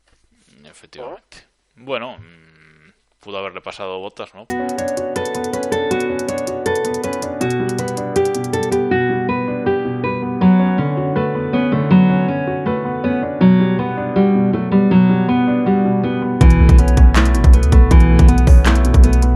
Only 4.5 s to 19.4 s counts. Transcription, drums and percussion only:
4.50 closed hi-hat
4.69 closed hi-hat
4.79 closed hi-hat
4.88 closed hi-hat
4.97 closed hi-hat
5.16 closed hi-hat
5.25 closed hi-hat
5.35 closed hi-hat
5.44 closed hi-hat
5.54 closed hi-hat
5.63 closed hi-hat
5.72 closed hi-hat
5.91 closed hi-hat
6.00 closed hi-hat
6.19 closed hi-hat
6.29 closed hi-hat
6.38 closed hi-hat
6.47 closed hi-hat
6.66 closed hi-hat
6.75 closed hi-hat
6.85 closed hi-hat
6.94 closed hi-hat
7.04 closed hi-hat
7.13 closed hi-hat
7.22 closed hi-hat
7.41 closed hi-hat
7.50 closed hi-hat
7.69 closed hi-hat
7.79 closed hi-hat
7.88 closed hi-hat
7.97 closed hi-hat
8.16 closed hi-hat
8.25 closed hi-hat
8.35 closed hi-hat
8.44 closed hi-hat
8.53 closed hi-hat
8.63 closed hi-hat
8.72 closed hi-hat
16.41 kick, closed hi-hat
16.50 closed hi-hat
16.69 kick, closed hi-hat
16.78 closed hi-hat
16.88 closed hi-hat
16.97 kick, closed hi-hat
17.16 clap, closed hi-hat
17.25 closed hi-hat
17.35 closed hi-hat
17.44 kick, closed hi-hat
17.53 closed hi-hat
17.63 closed hi-hat
17.72 kick, closed hi-hat
17.91 kick, closed hi-hat
18.00 closed hi-hat
18.19 kick, closed hi-hat
18.28 closed hi-hat
18.38 closed hi-hat
18.47 kick, open hi-hat
18.66 clap, closed hi-hat
18.75 closed hi-hat
18.85 closed hi-hat
18.94 kick, closed hi-hat
19.04 closed hi-hat
19.13 closed hi-hat
19.22 closed hi-hat

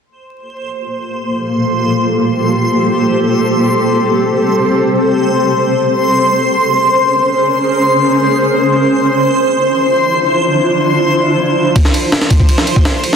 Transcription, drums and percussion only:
11.76 kick, ride
11.85 snare
11.94 ride
12.12 snare, ride
12.21 snare
12.30 kick, ride
12.40 kick
12.49 ride
12.58 snare
12.67 ride
12.76 kick
12.85 snare, ride
13.04 ride

